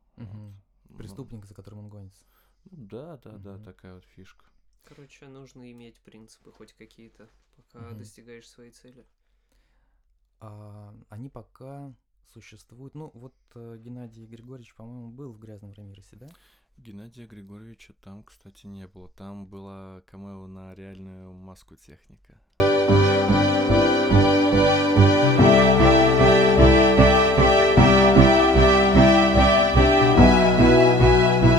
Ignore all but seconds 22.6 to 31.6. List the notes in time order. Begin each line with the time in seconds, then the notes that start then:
Already playing: G2 D4 E4 G4 B4 D5 G5
22.88 G1 G2 C4 B4 D5 G5
23.28 G1 G2 D4 B4 D5 G5
23.69 G1 G2 E4 B4 D5 G5
24.09 G1 G2 D4 B4 D5 G5
24.52 G1 G2 B4 D5 G5
24.95 G1 G2 G4 B4 D5 G5
25.21 C3
25.26 E4
25.31 G4
25.35 C2 C3 A4 D5 E5
25.39 C2 D5 G5
25.79 C2 C3 E4 D5 E5 G5
26.18 C2 C3 G4 D5 E5 G5
26.58 C2 C3 E4 D5 E5 G5
26.97 C2 C3 D5 E5 G5
27.37 C2 C3 G4 D5 E5 G5
27.77 C2 C3 G4 D5 E5 G5
28.15 C2 C3 E4 D5 E5 G5
28.55 C2 C3 G4 D5 E5 G5
28.94 C2 C3 E4 D5 E5 G5
29.35 C2 C3 D5 E5 G5
29.75 C2 C3 D4 G4 D5 E5 G5
30.00 B2
30.05 E4
30.09 G#4
30.14 B1 F#4 B4 E5
30.18 B2 B4 G#5
30.58 B1 B2 E4 B4 E5 G#5
30.99 B1 B2 F#4 B4 E5 G#5
31.42 B1 B2 E4 B4 E5 G#5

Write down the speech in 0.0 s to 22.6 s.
Мгм. Ну, Преступник, за которым он гонится. Ну, да, да, да, Мгм. такая вот фишка. Короче, нужно иметь принципы хоть какие-то, пока Мгм. достигаешь своей цели. А, они пока существуют. Ну, вот э, Геннадий Григорьевич, по-моему, был в Грязном Рамиресе, да? Геннадия Григорьевича там, кстати, не было. Там была камео на реальную маску техника.